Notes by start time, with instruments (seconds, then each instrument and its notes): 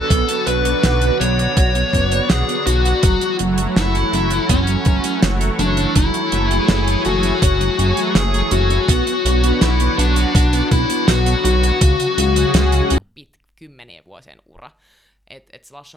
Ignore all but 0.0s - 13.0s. Already playing: analog synth pad D3 F#3 B3 F#4, lead electric guitar A4
0.10 analog synth bass B1, clean electric guitar B3, analog synth pad D4, kick, closed hi-hat
0.29 clean electric guitar B3, closed hi-hat
0.47 analog synth bass B1, clean electric guitar B3, lead electric guitar B4, closed hi-hat
0.65 clean electric guitar B3, closed hi-hat
0.83 analog synth bass B1, clean electric guitar F#4, snare, closed hi-hat
1.01 clean electric guitar B3, closed hi-hat
1.20 analog synth bass B1, clean electric guitar B3, lead electric guitar C#5, closed hi-hat
1.38 clean electric guitar F#4, closed hi-hat
1.57 analog synth bass B1, clean electric guitar F#4, kick, closed hi-hat
1.75 clean electric guitar B3, closed hi-hat
1.93 analog synth bass F#1, clean electric guitar B3, kick, closed hi-hat
2.12 clean electric guitar B3, closed hi-hat
2.30 analog synth bass B1, clean electric guitar F#4, lead electric guitar G#4, snare, closed hi-hat
2.49 clean electric guitar B3, closed hi-hat
2.67 analog synth bass B1, lead electric guitar F#4, clean electric guitar F#4, closed hi-hat
2.85 clean electric guitar F#4, closed hi-hat
3.03 analog synth bass F#1, analog synth pad E3 A3 C#5, clean electric guitar F#3, kick, closed hi-hat
3.21 clean electric guitar F#3, closed hi-hat
3.39 analog synth bass F#1, clean electric guitar F#3, closed hi-hat
3.58 clean electric guitar F#3, closed hi-hat
3.76 analog synth bass F#1, clean electric guitar C#4, lead electric guitar E4, snare, closed hi-hat
3.95 clean electric guitar F#3, closed hi-hat
4.13 analog synth bass F#1, clean electric guitar F#3, closed hi-hat
4.30 clean electric guitar C#4, closed hi-hat
4.49 analog synth bass F#1, clean electric guitar C#4, lead electric guitar C#4, kick, closed hi-hat
4.67 clean electric guitar F#3, closed hi-hat
4.85 analog synth bass F#1, clean electric guitar F#3, kick, closed hi-hat
5.04 clean electric guitar F#3, closed hi-hat
5.22 analog synth bass F#1, clean electric guitar C#4, snare, closed hi-hat
5.41 clean electric guitar F#3, closed hi-hat
5.59 analog synth bass F#1, clean electric guitar C#4, lead electric guitar D4, closed hi-hat
5.77 clean electric guitar C#4, closed hi-hat
5.96 analog synth bass F#1, clean electric guitar F#3, lead electric guitar E4, analog synth pad G#4, kick, closed hi-hat
6.14 clean electric guitar F#3, closed hi-hat
6.32 analog synth bass F#1, clean electric guitar F#3, closed hi-hat
6.51 clean electric guitar F#3, closed hi-hat
6.68 analog synth bass F#1, clean electric guitar C#4, snare, closed hi-hat
6.87 clean electric guitar F#3, closed hi-hat
7.05 analog synth bass F#1, clean electric guitar F#3, lead electric guitar F#4, closed hi-hat
7.23 clean electric guitar C#4, closed hi-hat
7.42 analog synth bass F#1, clean electric guitar C#4, kick, closed hi-hat
7.61 clean electric guitar F#3, closed hi-hat
7.79 analog synth bass F#1, clean electric guitar F#3, closed hi-hat
7.97 clean electric guitar F#3, closed hi-hat
8.15 analog synth bass F#1, clean electric guitar C#4, lead electric guitar G#4, snare, closed hi-hat
8.34 clean electric guitar F#3, closed hi-hat
8.51 analog synth bass F#1, clean electric guitar C#4, lead electric guitar F#4, closed hi-hat
8.70 clean electric guitar C#4, closed hi-hat
8.88 analog synth bass B1, analog synth pad D3 F#3 B3 F#4, clean electric guitar B3, kick, closed hi-hat
9.07 clean electric guitar B3, closed hi-hat
9.25 analog synth bass B1, clean electric guitar B3, closed hi-hat
9.43 clean electric guitar B3, closed hi-hat
9.61 analog synth bass B1, lead electric guitar E4, clean electric guitar F#4, snare, closed hi-hat
9.80 clean electric guitar B3, closed hi-hat
9.98 analog synth bass B1, clean electric guitar B3, lead electric guitar D4, closed hi-hat
10.16 clean electric guitar F#4, closed hi-hat
10.35 analog synth bass B1, clean electric guitar F#4, kick, closed hi-hat
10.53 clean electric guitar B3, closed hi-hat
10.71 analog synth bass B1, clean electric guitar B3, lead electric guitar E4, kick, closed hi-hat
10.90 clean electric guitar B3, closed hi-hat
11.08 analog synth bass B1, lead electric guitar F#4, clean electric guitar F#4, snare, closed hi-hat
11.26 clean electric guitar B3, closed hi-hat
11.44 analog synth bass B1, clean electric guitar F#4, lead electric guitar F#4, closed hi-hat
11.63 clean electric guitar F#4, closed hi-hat
11.81 analog synth bass C#2, clean electric guitar C#3, analog synth pad C#3 G#3 G#4, kick, closed hi-hat
11.99 clean electric guitar C#3, closed hi-hat
12.18 analog synth bass C#2, clean electric guitar C#3, closed hi-hat
12.36 clean electric guitar C#3, closed hi-hat
12.54 analog synth bass C#2, clean electric guitar G#3, snare, closed hi-hat
12.72 clean electric guitar C#3, closed hi-hat
12.90 analog synth bass C#2, clean electric guitar C#3, closed hi-hat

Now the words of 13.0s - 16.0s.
kuin pit, kymmenien vuosien ura. Että et Slash